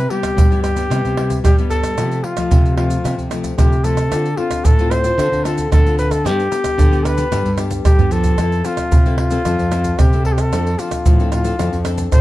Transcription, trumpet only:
0.00 0.12 B4 loud
0.10 0.62 G4 medium
0.63 1.40 G4 medium
1.45 1.57 G4 medium
1.70 2.26 A4 loud
2.24 2.77 F4 medium
2.77 3.27 F4 medium
3.58 3.86 G4 medium
3.84 4.39 A4 loud
4.38 4.66 F4 medium
4.65 4.93 A4 medium
4.91 5.46 C5 loud
5.44 5.71 A4 medium
5.72 5.97 A4 medium
5.99 6.13 B4 medium
6.12 6.28 A4 medium
6.26 7.07 G4 loud
7.06 7.59 B4 medium
7.86 8.13 G4 medium
8.12 8.67 A4 loud
8.66 9.18 F4 medium
9.19 10.00 F4 medium
9.99 10.26 G4 medium
10.26 10.34 A4 medium
10.33 10.42 G4 medium
10.41 10.81 A4 loud
10.80 11.32 F4 medium
11.33 11.82 F4 medium
12.13 12.21 C5 loud

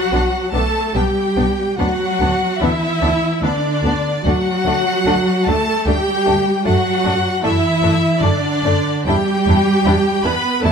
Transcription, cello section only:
0.00 0.48 F#3 medium
0.53 0.94 A3 medium
0.95 1.78 G3 medium
1.79 2.59 F#3 medium
2.61 3.42 E3 medium
3.43 4.25 D3 medium
4.25 5.44 F#3 loud
5.47 5.87 A3 medium
5.87 6.66 G3 medium
6.66 7.42 F#3 medium
7.43 8.20 E3 medium
8.21 9.07 D3 medium
9.07 10.24 G3 loud
10.25 10.63 B3 medium
10.64 10.71 A3 medium

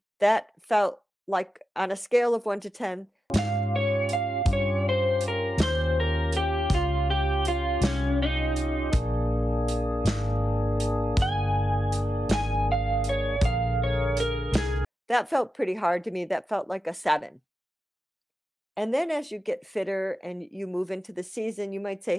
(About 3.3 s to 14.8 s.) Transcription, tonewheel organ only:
3.30 4.42 C#4 medium
3.30 4.42 F4 medium
3.30 4.42 G4 medium
4.47 8.90 C#4 medium
4.47 8.90 F4 medium
4.47 8.90 G4 medium
8.92 13.37 A#3 medium
8.92 13.36 D4 medium
8.92 13.36 G#4 medium
13.42 14.85 D3 medium
13.42 14.85 G#4 medium
13.42 14.85 A#4 medium

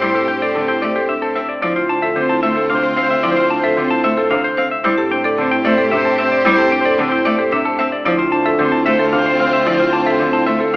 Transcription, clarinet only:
0.09 0.29 C5 medium
0.37 0.57 C5 medium
0.65 0.85 C5 medium
0.93 1.13 C5 soft
1.21 1.41 C5 soft
1.63 1.82 C5 soft
1.91 2.10 C5 soft
2.19 2.39 C5 medium
2.46 2.66 C5 medium
2.75 2.94 C5 medium
3.03 3.22 C5 medium
3.31 3.50 C5 medium
3.59 3.79 C5 medium
3.87 4.06 C5 medium
4.15 4.35 C5 medium
4.43 4.62 C5 soft
4.85 5.04 C5 soft
5.12 5.32 C5 medium
5.41 5.60 C5 medium
5.68 5.88 C5 medium
5.96 6.16 C5 medium
6.25 6.44 C5 medium
6.53 6.72 C5 medium
6.81 7.00 C5 medium
7.08 7.28 C5 medium
7.37 7.56 C5 medium
7.65 7.84 C5 soft
8.06 8.25 C5 medium
8.34 8.53 C5 medium
8.62 8.82 C5 medium
8.90 9.09 C5 medium
9.18 9.37 C5 medium
9.46 9.65 C5 medium
9.74 9.93 C5 medium
10.02 10.21 C5 medium
10.30 10.50 C5 medium
10.58 10.76 C5 soft

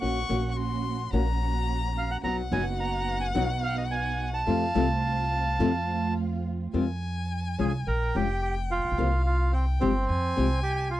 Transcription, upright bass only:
0.02 0.25 A#1 medium
0.30 1.09 A#1 medium
1.13 2.18 A#1 medium
2.24 2.47 B1 medium
2.52 3.31 F#1 medium
3.35 4.42 B1 medium
4.47 4.71 F2 medium
4.75 5.56 C2 loud
5.59 6.69 F2 medium
6.74 7.55 F2 medium
7.59 7.83 C2 medium
7.87 8.11 A#1 medium
8.15 8.77 F1 medium
8.77 8.83 A1 soft
8.84 8.91 A#1 medium
8.91 8.97 B1 medium
8.98 9.77 C2 medium
9.82 10.05 G1 medium
10.09 10.32 F2 medium
10.38 10.99 C2 medium

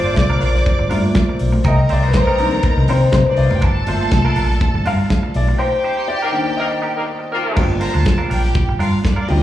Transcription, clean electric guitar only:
0.04 0.15 D4 medium
0.04 0.15 F4 medium
0.04 0.17 C5 medium
0.16 muted clean electric guitar stroke soft
0.30 0.39 D4 medium
0.30 0.40 F4 medium
0.30 0.40 A#4 medium
0.41 0.55 D4 medium
0.41 0.54 F4 medium
0.41 0.53 A#4 medium
0.54 muted clean electric guitar stroke soft
0.66 muted clean electric guitar stroke soft
0.79 muted clean electric guitar stroke soft
0.90 1.08 D4 medium
0.90 1.03 F4 medium
0.90 1.02 A#4 medium
1.03 muted clean electric guitar stroke medium
1.15 muted clean electric guitar stroke soft
1.29 muted clean electric guitar stroke soft
1.52 muted clean electric guitar stroke soft
1.65 1.82 C4 medium
1.65 1.77 D#4 medium
1.65 1.76 A#4 loud
1.77 muted clean electric guitar stroke soft
1.90 2.03 C4 medium
1.90 2.02 D#4 medium
1.90 2.02 C5 medium
2.03 2.14 C4 medium
2.03 2.14 D#4 medium
2.03 2.15 C5 medium
2.15 muted clean electric guitar stroke soft
2.27 2.38 C4 medium
2.27 2.38 D#4 medium
2.27 2.39 A#4 medium
2.39 2.53 C4 medium
2.39 2.52 D#4 medium
2.39 2.51 A#4 medium
2.52 muted clean electric guitar stroke soft
2.63 muted clean electric guitar stroke soft
2.78 muted clean electric guitar stroke soft
2.89 3.06 C4 medium
2.89 3.02 D#4 medium
2.89 3.01 A#4 medium
3.03 muted clean electric guitar stroke soft
3.14 muted clean electric guitar stroke soft
3.26 muted clean electric guitar stroke soft
3.51 muted clean electric guitar stroke medium
3.61 3.79 D4 medium
3.61 3.75 F4 loud
3.61 3.75 A#4 medium
3.76 muted clean electric guitar stroke medium
3.88 4.00 D4 medium
3.88 4.00 F4 medium
3.88 3.99 C5 medium
4.00 4.11 D4 medium
4.00 4.12 F4 medium
4.00 4.12 C5 medium
4.12 muted clean electric guitar stroke soft
4.25 4.35 D4 medium
4.25 4.36 F4 medium
4.25 4.36 A#4 loud
4.36 4.50 D4 medium
4.36 4.49 F4 medium
4.36 4.49 A#4 medium
4.50 muted clean electric guitar stroke soft
4.62 muted clean electric guitar stroke soft
4.75 muted clean electric guitar stroke soft
4.85 5.03 D4 medium
4.85 4.99 F4 medium
4.85 4.98 A#4 medium
4.99 muted clean electric guitar stroke soft
5.10 muted clean electric guitar stroke soft
5.23 muted clean electric guitar stroke soft
5.48 muted clean electric guitar stroke soft
5.58 5.76 D#4 medium
5.58 5.72 G4 medium
5.58 5.71 A#4 medium
5.72 muted clean electric guitar stroke soft
5.84 5.97 D#4 medium
5.84 5.97 G4 medium
5.84 5.96 C5 medium
5.97 6.08 D#4 medium
5.97 6.09 G4 medium
5.97 6.09 C5 medium
6.09 muted clean electric guitar stroke medium
6.22 6.32 D#4 medium
6.22 6.33 G4 medium
6.22 6.34 A#4 medium
6.34 6.47 D#4 medium
6.34 6.46 G4 medium
6.34 6.46 A#4 medium
6.47 muted clean electric guitar stroke soft
6.58 muted clean electric guitar stroke soft
6.71 muted clean electric guitar stroke soft
6.82 6.99 D#4 medium
6.82 6.94 G4 medium
6.82 6.94 A#4 medium
6.95 muted clean electric guitar stroke soft
7.06 muted clean electric guitar stroke soft
7.19 muted clean electric guitar stroke soft
7.44 muted clean electric guitar stroke soft
7.56 7.73 D4 medium
7.56 7.69 F4 medium
7.56 7.68 A#4 loud
7.69 muted clean electric guitar stroke medium
7.80 7.93 D4 medium
7.80 7.93 F4 medium
7.80 7.93 C5 medium
7.94 8.04 D4 medium
7.94 8.05 F4 medium
7.94 8.06 C5 medium
8.05 muted clean electric guitar stroke soft
8.18 8.29 D4 medium
8.18 8.29 F4 medium
8.18 8.29 A#4 medium
8.30 8.44 D4 medium
8.30 8.44 F4 medium
8.30 8.43 A#4 medium
8.44 muted clean electric guitar stroke soft
8.56 muted clean electric guitar stroke soft
8.69 muted clean electric guitar stroke soft
8.79 8.96 D4 medium
8.79 8.92 F4 medium
8.79 8.92 A#4 medium
8.93 muted clean electric guitar stroke soft
9.04 muted clean electric guitar stroke soft
9.16 9.27 D4 medium
9.16 9.27 F4 medium
9.16 9.28 A#4 medium
9.28 muted clean electric guitar stroke soft

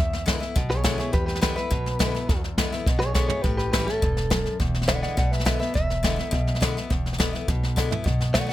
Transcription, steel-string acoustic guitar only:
0.00 0.53 E2 medium
0.26 0.40 D3 medium
0.26 0.41 G#3 medium
0.26 0.41 B3 medium
0.26 0.39 E4 medium
0.40 0.56 B3 soft
0.40 0.55 E4 medium
0.56 1.11 B2 loud
0.84 0.98 D3 medium
0.84 0.99 G#3 medium
0.84 0.98 B3 loud
0.84 0.97 E4 loud
0.98 1.13 B3 soft
0.98 1.13 E4 medium
1.13 1.68 E2 medium
1.41 1.56 D3 medium
1.41 1.56 G#3 medium
1.41 1.56 B3 loud
1.41 1.54 E4 medium
1.56 1.71 B3 soft
1.56 1.70 E4 medium
1.71 2.26 B2 loud
1.99 2.14 D3 medium
1.99 2.14 G#3 medium
1.99 2.14 B3 medium
1.99 2.13 E4 medium
2.15 2.30 B3 soft
2.15 2.29 E4 medium
2.29 2.84 E2 medium
2.58 2.72 D3 medium
2.58 2.72 G#3 medium
2.58 2.72 B3 loud
2.58 2.71 E4 medium
2.72 2.87 B3 soft
2.72 2.86 E4 medium
2.87 3.42 B2 medium
3.15 3.29 D3 medium
3.15 3.29 G#3 medium
3.15 3.30 B3 medium
3.15 3.28 E4 medium
3.30 3.44 B3 medium
3.30 3.44 E4 medium
3.44 3.99 A2 medium
3.73 3.87 E3 medium
3.73 3.87 G3 medium
3.73 3.88 C#4 medium
3.73 3.86 E4 medium
3.88 4.03 C#4 soft
3.88 4.02 E4 medium
4.02 4.30 G2 medium
4.30 4.58 F#2 medium
4.60 5.15 E2 medium
4.88 5.16 D3 medium
4.88 5.16 G#3 medium
4.88 5.16 B3 medium
4.88 5.16 E4 medium
5.17 5.72 B2 loud
5.45 5.60 D3 medium
5.45 5.60 G#3 medium
5.45 5.60 B3 medium
5.45 5.58 E4 medium
5.60 5.75 B3 medium
5.60 5.74 E4 medium
5.74 6.29 E2 medium
6.03 6.17 D3 medium
6.03 6.17 G#3 medium
6.03 6.17 B3 medium
6.03 6.15 E4 medium
6.16 6.32 B3 soft
6.16 6.31 E4 medium
6.31 6.87 B2 loud
6.61 6.75 D3 medium
6.61 6.76 G#3 medium
6.61 6.76 B3 medium
6.61 6.76 E4 loud
6.77 6.91 B3 soft
6.77 6.90 E4 medium
6.90 7.45 E2 medium
7.18 7.33 D3 medium
7.18 7.33 G#3 medium
7.18 7.33 B3 medium
7.18 7.32 E4 medium
7.33 7.48 B3 soft
7.33 7.47 E4 medium
7.48 8.03 B2 loud
7.76 7.90 D3 medium
7.76 7.91 G#3 medium
7.76 7.91 B3 medium
7.76 7.90 E4 loud
7.91 8.06 B3 medium
7.91 8.05 E4 medium
8.04 8.52 B2 medium
8.34 8.48 D#3 medium
8.34 8.48 A3 medium
8.34 8.48 B3 medium
8.34 8.45 F#4 medium
8.47 8.52 B3 soft
8.47 8.52 F#4 medium

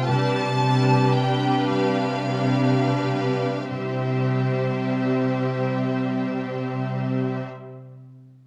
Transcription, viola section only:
0.10 0.59 G3 soft
0.10 0.59 D4 soft
0.60 2.30 G3 soft
0.60 2.30 D4 soft
2.34 3.68 G3 soft
2.34 3.68 D4 soft
3.70 7.45 G3 soft
3.70 7.45 C4 soft

